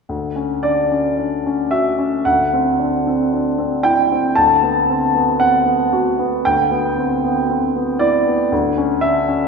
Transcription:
0.09 D2
0.36 C#4
0.63 D4 D5
0.92 C#4
1.18 D4
1.46 C#4
1.71 F#4 E5
1.99 C#4
2.25 D2 F#5
2.53 C4
2.79 D4
3.07 C4
3.33 D4
3.58 C4
3.83 E4 G5
4.12 C4
4.35 D2 A5
4.63 B3
4.89 C4
5.15 B3
5.40 C4 F#5
5.65 B3
5.93 F#4
6.19 B3
6.45 D2 G5
6.71 B3
6.98 C4
7.24 B3
7.50 C4
7.76 B3
7.99 E4 D5
8.27 B3
8.52 D2
8.78 C#4
9.01 D4 E5
9.28 C#4

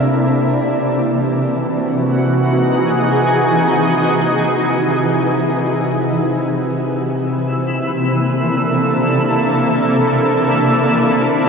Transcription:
Already playing: C3 A#3 D4 E4 A4
0.49 E3
1.06 F#4
1.72 D#4
1.91 G#4
6.77 C3 E3 E6
7.36 A#3
7.81 D4 E4
7.86 A4

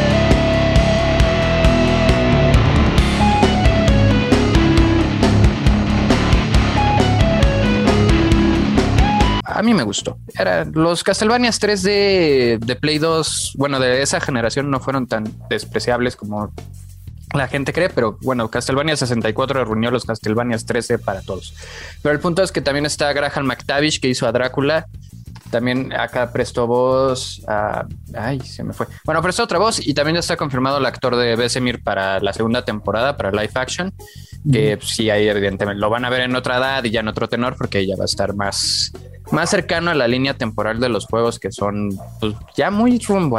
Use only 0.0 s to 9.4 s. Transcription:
Already playing: C#2 G#2 C#3 D5
0.08 C#1 C#2 G#2 C#3, crash
0.13 E5
0.31 C#1 E5, kick, snare, crash
0.53 crash
0.75 C#1, kick, crash
0.98 C#1, crash
1.18 E1 E2 B2 E3, kick, crash
1.42 E1, crash
1.65 E1, kick, crash
1.84 E2 B2 E3, crash
2.07 B1 B2 F#3 B3, kick, snare
2.30 C#1, high tom
2.52 D1 D2 A2 D3, kick, mid tom
2.66 mid tom
2.74 D1, floor tom
2.86 floor tom
2.98 C#1 C#2 G#2 C#3, kick, crash
3.20 C#1 C#2 G#2 G#5, crash
3.31 C#2 G#2
3.42 C#1 C#2 G#2 F#5, snare, crash
3.64 C#1 C#2 G#2 C#3 E5, kick, crash
3.76 C#2 G#2
3.87 G#1 C#2 G#2 C#5, kick, crash
4.10 C#2 G#2 B4, crash
4.21 C#2 G#2
4.32 C#1 C#2 G#2 G#4, snare, crash
4.53 C#1 C#2 G#2 C#3 E4, kick, crash
4.66 C#2 G#2
4.77 C#1 C#2 G#2 C#3, kick, crash
4.99 C#2 G#2, crash
5.11 C#2 G#2
5.21 C#1 C#2 G#2, snare, crash
5.44 C#2 G#2 C#3, kick, crash
5.56 C#2 G#2
5.66 C#1 C#2 G#2, kick, crash
5.87 C#1 C#2 G#2, crash
5.98 C#2 G#2
6.09 D1 D2 A2 D3, snare, crash
6.30 D2 A2 D3, kick, crash
6.41 D2 A2
6.52 C#1 C#2 G#2 C#3, kick, crash
6.75 C#1 C#2 G#2 G#5, crash
6.87 C#2 G#2
6.97 C#1 C#2 G#2 F#5, snare, crash
7.19 C#1 C#2 G#2 C#3 E5, kick, crash
7.31 C#2 G#2
7.41 G#1 C#2 G#2 C#5, kick, crash
7.62 C#2 G#2 B4, crash
7.76 C#2 G#2
7.86 C#1 C#2 G#2 G#4, snare, crash
8.09 C#1 C#2 G#2 C#3 E4, kick, crash
8.20 C#2 G#2
8.31 C#1 C#2 G#2 C#3, kick, crash
8.53 C#2 G#2, crash
8.64 C#2 G#2
8.75 C#1 C#2 G#2, snare, crash
8.97 C#2 G#2 C#3 G#5, kick, crash
9.08 C#2 G#2
9.20 G#1 G#2 D#3 G#3 B5, kick, snare

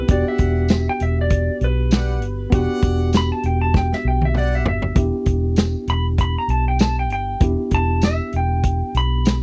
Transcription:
0.08 E1 B3 D4 F#4 G4 D5 F#5, kick, closed hi-hat
0.28 E5
0.38 E1, kick, closed hi-hat
0.68 snare, closed hi-hat, tambourine
0.89 G5
1.00 E1 E5, closed hi-hat
1.21 D5
1.30 kick, closed hi-hat
1.61 B1 B4, closed hi-hat
1.90 G3 D5 F#5, snare, closed hi-hat, tambourine
2.22 G1, closed hi-hat
2.50 E1 B3 D4 F#4 G4 D5 F#5, kick, closed hi-hat
2.82 E1, kick, closed hi-hat
3.13 snare, closed hi-hat, tambourine
3.17 B5
3.32 A5
3.43 E1 G5, closed hi-hat
3.62 A5
3.74 G5, kick, snare
3.93 E5, snare
4.05 B1 G5
4.21 E5, high tom
4.34 G3 D5 F#5, mid tom
4.55 E5
4.65 G1 E5, floor tom
4.82 floor tom
4.95 E1 B3 D4 E4 G4, kick, closed hi-hat
5.26 E1, kick, closed hi-hat
5.56 snare, closed hi-hat, tambourine
5.87 E1 B5, closed hi-hat
6.18 B5, kick, closed hi-hat
6.38 A#5
6.48 B1 A5, closed hi-hat
6.68 G5
6.79 A5, snare, closed hi-hat, tambourine
6.99 G5
7.10 G1 G5, closed hi-hat
7.40 E1 B3 D4 E4 G4, kick, closed hi-hat
7.71 E1 A5, kick, closed hi-hat
8.02 E5, snare, closed hi-hat, tambourine
8.32 E1 G5, closed hi-hat
8.63 kick, closed hi-hat
8.95 B1 B5, closed hi-hat
9.25 snare, closed hi-hat, tambourine

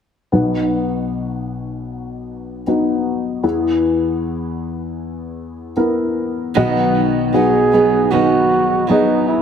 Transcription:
0.32 B1 B2 B3 D#4 F#4
2.67 B3 D#4 F#4
3.43 E2 E3 B3 E4 G#4
5.76 B3 E4 A#4
6.54 B1 B2 D#3 F#3 B3 D#4 F#4 B4
7.33 F#3 B3 D#4 F#4 G#4 B4
7.72 F#3 B3 D#4 G#4 B4
8.11 B2 D#3 F#3 B3 D#4 F#4 G#4 B4
8.87 F#3 B3 D#4 G#4 B4 D#5
9.28 E4

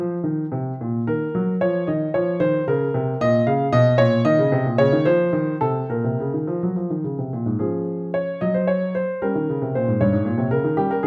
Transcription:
Already playing: F3 C5
0.24 D#3
0.52 C3
0.81 A#2
1.07 D#3 A#4
1.35 F#3
1.61 F3 C#5
1.87 D#3 D#5
2.14 F3 C#5
2.40 D#3 C5
2.67 C#3 A#4
2.94 C3
3.21 A#2 D#5
3.47 C#3 F5
3.72 B2 D#5
3.98 A#2 C#5
4.25 D#3 D#5
4.39 C#3
4.52 C3
4.65 A#2
4.78 C#3 C#5
4.93 D#3
5.05 F3 C5
5.33 D#3
5.61 C3 A4
5.89 A#2 A#4
6.04 C3
6.20 C#3
6.34 D#3
6.47 F3
6.63 F#3
6.76 F3
6.90 D#3
7.04 C#3
7.19 C3
7.33 A#2
7.46 G#2
7.59 F3 C#4 G#4
8.14 C#5
8.41 F#3 D#5
8.54 C5
8.67 C#5
8.95 C5
9.22 G3 C#4 A#4
9.35 D#3
9.49 C#3
9.62 C3
9.75 A#2 C5
9.88 G#2
10.01 G2 C#5
10.13 G#2
10.25 A#2
10.38 C3
10.51 C#3 A#4
10.64 D#3
10.77 G3 C#4 G4
10.91 A#4
11.03 D#3 G#4

